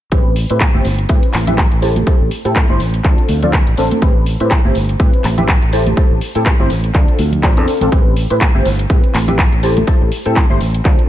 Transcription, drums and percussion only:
0.12 kick loud
0.12 closed hi-hat medium
0.36 open hi-hat medium
0.50 closed hi-hat soft
0.60 kick loud
0.60 clap loud
0.60 closed hi-hat medium
0.75 high conga medium
0.85 open hi-hat medium
0.85 tambourine medium
0.99 closed hi-hat soft
1.09 kick loud
1.09 closed hi-hat medium
1.23 closed hi-hat soft
1.23 tambourine soft
1.33 clap medium
1.33 open hi-hat loud
1.33 tambourine medium
1.33 high conga medium
1.47 closed hi-hat medium
1.47 tambourine soft
1.47 low conga medium
1.58 kick loud
1.58 clap loud
1.58 closed hi-hat medium
1.58 tambourine soft
1.72 closed hi-hat soft
1.82 open hi-hat medium
1.96 closed hi-hat medium
1.96 tambourine soft
1.96 high conga medium
2.07 kick loud
2.07 closed hi-hat medium
2.07 tambourine soft
2.31 open hi-hat medium
2.31 tambourine loud
2.45 closed hi-hat soft
2.45 tambourine soft
2.56 kick loud
2.56 clap loud
2.56 closed hi-hat medium
2.69 high conga medium
2.80 open hi-hat medium
2.80 tambourine medium
2.94 closed hi-hat medium
2.94 tambourine soft
3.04 kick loud
3.04 clap medium
3.04 closed hi-hat medium
3.18 closed hi-hat soft
3.18 tambourine soft
3.29 open hi-hat loud
3.29 tambourine medium
3.29 high conga medium
3.43 closed hi-hat soft
3.43 tambourine soft
3.43 low conga medium
3.53 kick loud
3.53 clap loud
3.53 closed hi-hat medium
3.53 tambourine soft
3.67 closed hi-hat soft
3.77 open hi-hat medium
3.77 tambourine medium
3.91 closed hi-hat soft
3.91 tambourine soft
3.91 high conga loud
4.02 kick loud
4.02 closed hi-hat medium
4.02 tambourine soft
4.26 open hi-hat medium
4.26 tambourine medium
4.40 closed hi-hat soft
4.40 tambourine soft
4.51 kick loud
4.51 clap loud
4.51 closed hi-hat medium
4.65 high conga medium
4.75 open hi-hat medium
4.75 tambourine medium
4.89 closed hi-hat soft
5.00 kick loud
5.00 closed hi-hat medium
5.13 closed hi-hat soft
5.13 tambourine soft
5.24 clap medium
5.24 open hi-hat loud
5.24 tambourine medium
5.24 high conga medium
5.38 closed hi-hat soft
5.38 tambourine soft
5.38 low conga medium
5.48 kick loud
5.48 clap loud
5.48 closed hi-hat medium
5.48 tambourine soft
5.62 closed hi-hat soft
5.73 open hi-hat medium
5.86 closed hi-hat soft
5.86 tambourine soft
5.86 high conga loud
5.97 kick loud
5.97 closed hi-hat medium
5.97 tambourine medium
6.21 open hi-hat medium
6.21 tambourine medium
6.35 closed hi-hat soft
6.35 tambourine soft
6.46 kick loud
6.46 clap loud
6.46 closed hi-hat medium
6.60 high conga medium
6.70 open hi-hat medium
6.70 tambourine medium
6.84 closed hi-hat soft
6.94 kick loud
6.94 clap medium
6.94 closed hi-hat medium
7.07 closed hi-hat soft
7.07 tambourine soft
7.19 open hi-hat loud
7.19 tambourine medium
7.19 high conga medium
7.32 closed hi-hat soft
7.32 tambourine soft
7.32 low conga medium
7.43 kick loud
7.43 clap loud
7.43 closed hi-hat medium
7.43 tambourine soft
7.57 closed hi-hat soft
7.68 open hi-hat medium
7.68 tambourine medium
7.81 closed hi-hat soft
7.81 tambourine soft
7.81 high conga medium
7.92 kick loud
7.92 closed hi-hat medium
8.17 open hi-hat medium
8.17 tambourine medium
8.30 closed hi-hat soft
8.41 kick medium
8.41 clap loud
8.41 closed hi-hat medium
8.55 high conga medium
8.65 open hi-hat medium
8.65 tambourine medium
8.79 closed hi-hat soft
8.79 tambourine soft
8.90 kick loud
8.90 closed hi-hat medium
9.04 closed hi-hat soft
9.04 tambourine soft
9.14 clap medium
9.14 open hi-hat loud
9.14 tambourine medium
9.14 high conga medium
9.28 closed hi-hat soft
9.28 tambourine soft
9.28 low conga medium
9.39 kick loud
9.39 clap loud
9.39 closed hi-hat medium
9.39 tambourine soft
9.52 closed hi-hat soft
9.63 open hi-hat medium
9.63 tambourine medium
9.77 closed hi-hat soft
9.77 tambourine soft
9.77 high conga loud
9.87 kick loud
9.87 closed hi-hat medium
9.87 tambourine medium
10.12 open hi-hat medium
10.12 tambourine medium
10.25 closed hi-hat soft
10.36 kick medium
10.36 clap loud
10.36 closed hi-hat medium
10.50 high conga medium
10.61 open hi-hat medium
10.61 tambourine medium
10.74 closed hi-hat soft
10.74 tambourine soft
10.85 kick loud
10.85 clap medium
10.85 closed hi-hat medium
10.99 closed hi-hat soft
10.99 tambourine soft

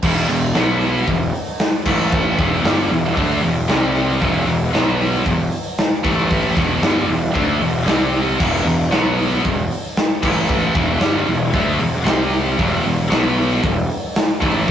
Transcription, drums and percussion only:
0.02 kick loud
0.02 crash loud
0.29 open hi-hat medium
0.55 snare loud
0.55 open hi-hat medium
0.81 open hi-hat medium
1.07 kick medium
1.07 open hi-hat medium
1.33 open hi-hat medium
1.59 snare loud
1.59 open hi-hat medium
1.85 kick loud
1.85 crash loud
2.12 kick loud
2.39 kick loud
2.39 open hi-hat medium
2.65 snare loud
2.65 open hi-hat medium
2.91 open hi-hat medium
3.17 kick loud
3.17 open hi-hat medium
3.43 open hi-hat medium
3.69 snare loud
3.69 open hi-hat medium
3.95 open hi-hat medium
4.22 kick loud
4.22 open hi-hat medium
4.48 open hi-hat medium
4.74 snare loud
4.74 open hi-hat medium
5.00 open hi-hat medium
5.26 kick medium
5.26 open hi-hat medium
5.52 open hi-hat medium
5.78 snare loud
5.78 open hi-hat medium
6.05 kick loud
6.05 open hi-hat medium
6.31 kick loud
6.31 open hi-hat medium
6.57 kick loud
6.57 open hi-hat medium
6.82 snare loud
6.82 open hi-hat medium
7.09 open hi-hat medium
7.35 kick loud
7.35 open hi-hat medium
7.61 open hi-hat medium
7.87 snare loud
7.87 open hi-hat medium
8.14 open hi-hat medium
8.40 kick loud
8.40 crash loud
8.66 open hi-hat medium
8.92 snare loud
8.92 open hi-hat medium
9.19 open hi-hat medium
9.45 kick medium
9.45 open hi-hat medium
9.71 open hi-hat medium
9.97 snare loud
9.97 open hi-hat medium
10.23 kick loud
10.23 crash loud
10.49 kick loud
10.75 kick loud
10.75 open hi-hat medium
11.00 snare loud
11.00 open hi-hat medium
11.27 open hi-hat medium
11.53 kick loud
11.53 open hi-hat loud
11.79 open hi-hat medium
12.06 snare loud
12.06 open hi-hat medium
12.33 open hi-hat medium
12.59 kick loud
12.59 open hi-hat loud
12.85 open hi-hat medium
13.11 snare loud
13.11 open hi-hat medium
13.38 open hi-hat medium
13.64 kick loud
13.64 open hi-hat medium
13.90 open hi-hat medium
14.16 snare loud
14.16 open hi-hat loud
14.42 kick loud
14.42 open hi-hat medium

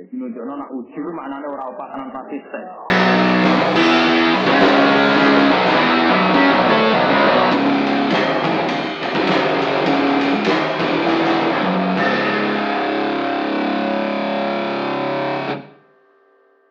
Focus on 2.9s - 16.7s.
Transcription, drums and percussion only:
3.17 open hi-hat medium
3.42 snare loud
3.42 open hi-hat medium
3.76 kick loud
3.76 crash loud
4.34 open hi-hat medium
4.47 kick loud
4.47 snare soft
4.59 snare loud
4.59 open hi-hat loud
4.93 open hi-hat medium
5.08 snare soft
5.20 snare medium
5.36 snare medium
5.65 snare medium
5.76 high tom medium
6.10 high tom medium
6.22 mid tom medium
6.34 kick loud
6.52 mid tom medium
6.69 mid tom medium
6.93 mid tom loud
7.10 floor tom loud
7.27 floor tom loud
7.39 floor tom loud
7.52 kick loud
7.52 ride medium
7.72 snare soft
7.87 ride medium
8.10 snare loud
8.10 ride medium
8.44 kick loud
8.44 ride medium
8.68 ride medium
9.03 ride medium
9.15 kick loud
9.27 snare loud
9.27 ride loud
9.62 ride medium
9.86 kick loud
9.86 ride medium
10.05 snare soft
10.21 ride medium
10.44 snare loud
10.44 ride loud
10.80 kick loud
10.80 ride medium
11.07 snare medium
11.24 snare medium
11.51 high tom medium
11.63 mid tom medium
11.97 kick loud
11.97 crash medium

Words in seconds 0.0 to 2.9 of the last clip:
Dino jono nak ujur maknane ora opatanan konsisten.